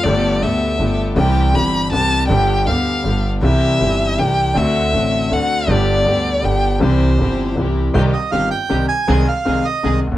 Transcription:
<<
  \new Staff \with { instrumentName = "Violin" } { \time 3/4 \key c \major \tempo 4 = 160 d''4 e''4. r8 | g''4 b''4 a''4 | g''4 f''4. r8 | e''2 g''4 |
e''2 fis''4 | d''2 g''4 | c''2 r4 | \key c \minor r2. |
r2. | }
  \new Staff \with { instrumentName = "Bandoneon" } { \time 3/4 \key c \major r2. | r2. | r2. | r2. |
r2. | r2. | r2. | \key c \minor c''8 ees''8 f''8 g''4 aes''8~ |
aes''8 f''4 ees''4 r8 | }
  \new Staff \with { instrumentName = "String section" } { \time 3/4 \key c \major <b g' a'>4 <b g' a'>4 <b g' a'>4 | <c' e' g'>4 <c' e' g'>4 <c' e' g'>4 | <b d' g'>4 <b d' g'>4 <b d' g'>4 | <c' e' g'>4 <c' e' g'>4 <c' e' g'>4 |
<c' d' fis'>4 <c' d' fis'>4 <c' d' fis'>4 | <b d' g'>4 <b d' g'>4 <b d' g'>4 | <c' e' g'>4 <c' e' g'>4 <c' e' g'>4 | \key c \minor <c' ees' g'>8 r8 <c' ees' g'>8 r8 <c' ees' g'>8 r8 |
<c' ees' aes'>8 r8 <c' ees' aes'>8 r8 <c' ees' aes'>8 r8 | }
  \new Staff \with { instrumentName = "Grand piano" } { \clef bass \time 3/4 \key c \major <g,, g, d a b g'>4 <d, d a b g'>4 <g,, g, d a b g'>4 | <c, c e g c' g'>4 <g,, g, e g c' g'>4 <c, c e g c' g'>4 | <g,, g, d g b g'>4 <d, d g b g'>4 <g,, g, d g b g'>4 | <c, c e g c' g'>4 <g,, g, e g c' g'>4 <c, c e g c' g'>4 |
<d, d a c' fis'>4 <a,, a, d a c' fis'>4 <d, d a c' fis'>4 | <g,, g, d g b g'>4 <d, d g b g'>4 <g,, g, d g b g'>4 | <c, c e g c' g'>4 <g,, g, e g c' g'>4 <c, c e g c' g'>4 | \key c \minor <c, c ees g c' g'>8 r8 <g,, g, ees g c' g'>8 r8 <c, c ees g c' g'>8 r8 |
<c, c ees aes c' aes'>8 r8 <c, c ees aes c' aes'>8 r8 <c, c ees aes c' aes'>8 r32 d,32 ees,32 r32 | }
  \new Staff \with { instrumentName = "Upright bass" } { \clef bass \time 3/4 \key c \major g,,4 d,4 g,,4 | c,4 g,,4 c,4 | g,,4 d,4 g,,4 | c,4 g,,4 c,4 |
d,4 a,,4 d,4 | g,,4 d,4 g,,4 | c,4 g,,4 c,4 | \key c \minor c,16. r8 r32 g,,16. r8 r32 c,16. r8 r32 |
c,16. r8 r32 c,16. r8 r32 c,16. r16 d,32 ees,32 r32 | }
>>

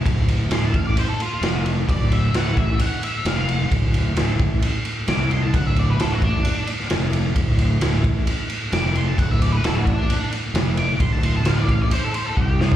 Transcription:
<<
  \new Staff \with { instrumentName = "Lead electric guitar" } { \time 4/4 \key a \dorian \tempo 4 = 132 << { r1 | r1 | r1 | r1 |
r1 | r1 | r2. g''4 | } \\ { r4 c'''16 a''16 f''16 d''16 c''16 a'16 f'4 r8 | d''8 e''8 fis''8 e''8 fis''8 e''8 f''4 | r2. d'''8 c'''16 a''16 | fis''16 e''16 d''16 b'16 a'16 fis'16 d'4 r4. |
r2. d'''8 c'''16 a''16 | fis''16 e''16 d''16 b'16 a'16 fis'16 d'4 r4 d'''8 | c'''16 a''16 c'''16 a''16 f''16 d''16 f''16 d''16 c''16 a'16 c''16 a'16 gis'16 g'16 a'8 | } >> }
  \new Staff \with { instrumentName = "Fingered electric bass" } { \clef bass \time 4/4 \key a \dorian d,,4 d,,8 a,,8 r4 f,,4 | d,,4 d,,8 a,,8 r4 f,,4 | d,,4 d,,8 a,,8 r4 c,4 | d,,4 d,,8 a,,8 r4 f,,4 |
d,,4 d,,8 a,,8 r4 f,,4 | d,,4 d,,8 a,,8 r4 f,,4 | d,,4 d,,8 a,,8 r4 c,4 | }
  \new DrumStaff \with { instrumentName = "Drums" } \drummode { \time 4/4 <bd cymr>8 cymr8 <cymr sn>8 <bd cymr>8 cymr8 cymr8 <cymr sn>8 cymr8 | <bd cymr>8 cymr8 <cymr sn>8 <bd cymr>8 cymr8 cymr8 <cymr sn>8 cymr8 | <bd cymr>8 cymr8 <cymr sn>8 <bd cymr>8 cymr8 cymr8 <cymr sn>8 cymr8 | <bd cymr>8 cymr8 <cymr sn>8 <bd cymr>8 cymr8 cymr16 sn16 <cymr sn>8 cymr8 |
<bd cymr>8 cymr8 <cymr sn>16 sn16 <bd cymr>8 cymr8 cymr8 <cymr sn>8 cymr8 | <bd cymr>8 cymr8 <cymr sn>8 <bd cymr>8 cymr8 cymr8 <cymr sn>8 cymr8 | <bd cymr>8 cymr8 <cymr sn>8 <bd cymr>8 cymr8 cymr8 bd8 sn16 tomfh16 | }
>>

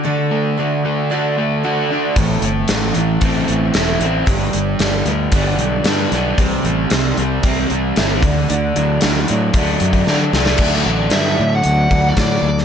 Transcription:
<<
  \new Staff \with { instrumentName = "Lead electric guitar" } { \time 4/4 \key d \mixolydian \tempo 4 = 114 r1 | r1 | r1 | r1 |
r1 | r4 e''8. fis''4 d''16 d''8. r16 | }
  \new Staff \with { instrumentName = "Steel-string acoustic guitar" } { \time 4/4 \key d \mixolydian <d a d' fis' a'>4 <a d' fis' a'>4 <d a d' fis' a'>4 <a d' fis' a'>8 <d' fis' a'>8 | <a, e a c' e' a'>4 <a c' e' a'>8 <a c' e' a'>8 <a, e a c' e' a'>4 <a c' e' a'>8 <a c' e' a'>8 | <g d' g' b'>4 <g d' g' b'>8 <d' g' b'>8 <g d' g' b'>4 <g d' g' b'>8 <d' g' b'>8 | <c e g c' g' c''>4 <g c' g' c''>4 <c e g c' g' c''>4 <g c' g' c''>8 <d' fis' d''>8 |
<d a d' fis' d''>4 <a d' fis' d''>8 <d' fis' d''>8 <d a d' fis' d''>4 <a d' fis' d''>8 <d' fis' d''>8 | <d a d' fis' d''>8 <d' fis' d''>8 <d a d' fis' d''>4 <a d' fis' d''>8 <d' fis' d''>8 <d a d' fis' d''>8 <d' fis' d''>8 | }
  \new Staff \with { instrumentName = "Overdriven electric guitar" } { \clef bass \time 4/4 \key d \mixolydian d8 a8 d8 a8 d'8 a8 fis'8 d'8 | a,8 a8 e8 a8 c'8 a8 e'8 c'8 | g,8 g8 d8 g8 b8 g8 d'8 b8 | c8 g8 c8 g8 c'8 g8 e'8 d8 |
d8 fis8 d8 fis8 a8 fis8 d'8 a8 | <d fis a d'>1 | }
  \new Staff \with { instrumentName = "Fingered electric bass" } { \clef bass \time 4/4 \key d \mixolydian r1 | a,,8 g,,8 a,,8 a,,8 a,,8 a,,8 e,,8 a,,8 | g,,8 g,,8 g,,8 d,8 g,,8 b,,8 g,8 b,,8 | c,8 a,,8 c,8 c,8 c,8 c,8 g,,8 d,8 |
d,8 d,8 d,8 a,8 d,8 fis,8 d8 c,8 | d,8 a,,8 g,8 a,8 d,8 d,8 a,8 d,8 | }
  \new DrumStaff \with { instrumentName = "Drums" } \drummode { \time 4/4 r4 r4 r4 r4 | <hh bd>8 hh8 <hh sn>8 hh8 <hh bd>8 hh8 <hh sn>8 hh8 | <hh bd>8 hh8 <hh sn>8 hh8 <hh bd>8 hh8 <hh sn>8 <hh sn>8 | <hh bd>8 hh8 <hh sn>8 hh8 <hh bd>8 hh8 <hh sn>8 <hh bd>8 |
hh8 hh8 <hh sn>8 hh8 <hh bd>8 hh16 bd16 sn8 sn16 sn16 | <cymc bd>4 <hh sn>4 hh8 bd8 <hh bd sn>8. sn16 | }
>>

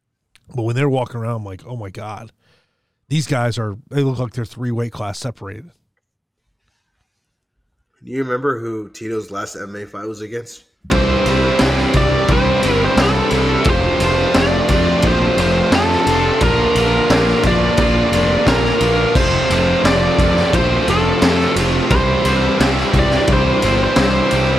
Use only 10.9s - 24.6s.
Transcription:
<<
  \new Staff \with { instrumentName = "Lead electric guitar" } { \time 4/4 \key c \mixolydian \tempo 4 = 88 c''4 r8 d''8 c''8. c''16 a'4 | c''4 d''4 c''8 c''8 a'4 | bes'4. d''4. bes'4 | c''4 d''4 c''8 a'4 r8 |
c''4 r8 d''8 c''8. c''16 c''4 | }
  \new Staff \with { instrumentName = "String machine" } { \time 4/4 \key c \mixolydian <g d' e' c''>1 | <a c' f' c''>1 | \tuplet 3/2 { <b ees' fis'>8 <bes d' f' d''>4~ } <bes d' f' d''>2. | <a c' f' c''>1 |
<g d' e' c''>1 | }
  \new Staff \with { instrumentName = "Overdriven electric guitar" } { \clef bass \time 4/4 \key c \mixolydian <c e g c' e'>8 <c e g c' e'>8 <c e g c' e'>8 <c e g c' e'>8 <c e g c' e'>8 <c e g c' e'>8 <c e g c' e'>8 <c e g c' e'>8 | <f, c f a c' f'>8 <f, c f a c' f'>8 <f, c f a c' f'>8 <f, c f a c' f'>8 <f, c f a c' f'>8 <f, c f a c' f'>8 <f, c f a c' f'>8 <f, c f a c' f'>8 | <bes, d bes d' f'>8 <bes, d bes d' f'>8 <bes, d bes d' f'>8 <bes, d bes d' f'>8 <bes, d bes d' f'>8 <bes, d bes d' f'>8 <bes, d bes d' f'>8 <bes, d bes d' f'>8 | <f, c f a c' f'>8 <f, c f a c' f'>8 <f, c f a c' f'>8 <f, c f a c' f'>8 <f, c f a c' f'>8 <f, c f a c' f'>8 <f, c f a c' f'>8 <f, c f a c' f'>8 |
<c e g c' e'>8 <c e g c' e'>8 <c e g c' e'>8 <c e g c' e'>8 <c e g c' e'>8 <c e g c' e'>8 <c e g c' e'>8 <c e g c' e'>8 | }
  \new Staff \with { instrumentName = "Picked electric bass" } { \clef bass \time 4/4 \key c \mixolydian c,8 c,8 c,8 c,8 c,8 g,,8 c,8 c,8 | f,,8 f,,8 f,,8 f,8 bes,,8 f,,8 f,8 f,,8 | bes,,8 bes,,8 bes,,8 bes,,8 bes,,8 f,,8 bes,,8 bes,,8 | f,,8 f,,8 f,,8 f,8 bes,,8 f,,8 f,8 f,,8 |
c,8 c,8 c,8 c,8 c,8 g,,8 c,8 c,8 | }
  \new DrumStaff \with { instrumentName = "Drums" } \drummode { \time 4/4 <bd cymr>8 cymr8 <cymr sn>16 sn16 <bd cymr>8 <bd cymr>8 cymr8 <cymr sn>8 cymr8 | <bd cymr>8 cymr8 <cymr sn>8 <bd cymr>8 <bd cymr>8 cymr8 <cymr sn>16 sn16 cymr8 | <bd cymr>8 cymr8 <cymr sn>16 sn16 <bd cymr>8 <bd cymr>8 cymr8 <bd cymr sn>16 sn16 cymr8 | <cymc bd>8 cymr8 <cymr sn>8 <bd cymr>16 sn16 <bd cymr>8 cymr8 <cymr sn>16 sn16 cymr8 |
<bd cymr>8 cymr8 <cymr sn>16 sn16 <bd cymr>16 sn16 <bd cymr>8 cymr8 <cymr sn>8 cymr8 | }
>>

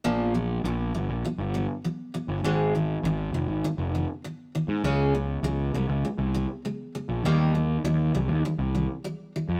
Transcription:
<<
  \new Staff \with { instrumentName = "Steel-string acoustic guitar" } { \clef bass \time 4/4 \key bes \dorian \tempo 4 = 100 <bes, f bes>8 <bes, f>8 <bes, f>8 <bes, f>8 <bes, f>8 <bes, f>8 <bes, f>8 <bes, f>8 | <aes, ees aes>8 <aes, ees>8 <aes, ees>8 <aes, ees>8 <aes, ees>8 <aes, ees>8 <aes, ees>8 <aes, ees>8 | <des aes des'>8 <des aes>8 <des aes>8 <des aes>8 <des aes>8 <des aes>8 <des aes>8 <des aes>8 | <ees g bes>8 <ees g>8 <ees g>8 <ees g>8 <ees g>8 <ees g>8 <ees g>8 <ees g>8 | }
  \new Staff \with { instrumentName = "Picked electric bass" } { \clef bass \time 4/4 \key bes \dorian bes,,4 bes,,8 g,,16 bes,,16 r16 g,,8 r4 g,,16 | aes,,4 aes,,8 f,,16 aes,,16 r16 f,,8 r4 aes,16 | des,4 des,8 c,16 des,16 r16 c,8 r4 bes,,16 | ees,4 ees,8 c,16 ees,16 r16 c,8 r4 f,16 | }
>>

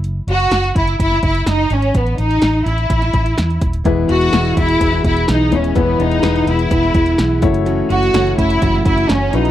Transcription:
<<
  \new Staff \with { instrumentName = "Grand piano" } { \time 4/4 \key e \major \tempo 4 = 126 r1 | r1 | <gis b e' b'>4 <gis b e' fis'>2 r8 <gis b e' cis''>8 | <gis b e' b'>4 <gis b e' b'>2 r8 <a e' fis' cis''>8~ |
<a e' fis' cis''>4 <a e' fis' cis''>2 r8 <a e' fis' b'>8 | }
  \new Staff \with { instrumentName = "Grand piano" } { \clef bass \time 4/4 \key e \major r1 | r1 | e4. r2 r8 | e4. r2 r8 |
r1 | }
  \new Staff \with { instrumentName = "Violin section" } { \time 4/4 \key e \major r8 fis'4 e'8 e'8 e'8 dis'8 cis'8 | b8 dis'4 e'2 r8 | r8 fis'4 e'4 e'8 dis'8 cis'8 | b8 dis'4 e'2 r8 |
r8 fis'4 e'4 e'8 cis'8 dis'8 | }
  \new Staff \with { instrumentName = "Steel-string acoustic guitar" } { \time 4/4 \key e \major r1 | r1 | <e b e' gis'>8 <b e' gis'>8 <e b e' gis'>8 <b e' gis'>8 <e b e' gis'>8 <b e' gis'>8 <e b e' gis'>8 <b e' gis'>8 | <e b e' gis'>8 <b e' gis'>8 <e b e' gis'>8 <b e' gis'>8 <e b e' gis'>8 <b e' gis'>8 <e b e' gis'>8 <e a cis' fis'>8 |
<fis, cis e a cis' fis'>8 <e a cis' fis'>8 <e a cis' fis'>8 <e a cis' fis'>8 <fis, cis e a cis' fis'>8 <e a cis' fis'>8 <e a cis' fis'>8 <e a cis' fis'>8 | }
  \new Staff \with { instrumentName = "Fingered electric bass" } { \clef bass \time 4/4 \key e \major fis,,8 fis,,8 fis,,8 fis,,8 fis,,8 fis,,8 fis,,8 gis,,8 | a,,8 a,,8 a,,8 a,,8 a,,8 a,,8 e,8 dis,,8 | e,,8 e,,8 e,,8 e,,8 e,,8 e,,8 b,,8 dis,,8 | e,,8 e,,8 e,,8 e,,8 e,,8 e,,8 b,,8 fis,,8~ |
fis,,8 fis,,8 fis,,8 fis,,8 fis,,8 fis,,8 fis,,8 ais,,8 | }
  \new DrumStaff \with { instrumentName = "Drums" } \drummode { \time 4/4 hh8 hh16 hh16 <hh sn>16 hh16 <hh bd>16 hh16 <hh bd>16 sn16 <hh bd>16 hh16 <hh sn>8 hh16 hh16 | <hh bd>16 hh16 hh16 hh16 <hh sn>8 hh16 hh16 <hh bd>16 <hh sn>16 <hh bd>16 hh16 <hh sn>16 hh16 <hh bd>16 hh16 | <hh bd>8 hh16 hh16 <hh sn>16 hh16 <hh bd>16 hh16 <hh bd>16 sn16 <hh bd>16 hh16 <hh sn>8 hh16 hh16 | <hh bd>8 hh16 hh16 <hh sn>16 hh16 hh16 hh16 <hh bd>16 sn16 <hh bd>16 hh16 <hh sn>8 <hh bd>16 hh16 |
hh8 hh16 hh16 <hh sn>16 hh16 <hh bd>16 hh16 <hh bd>16 sn16 <hh bd>16 hh16 <hh sn>8 hh16 hh16 | }
>>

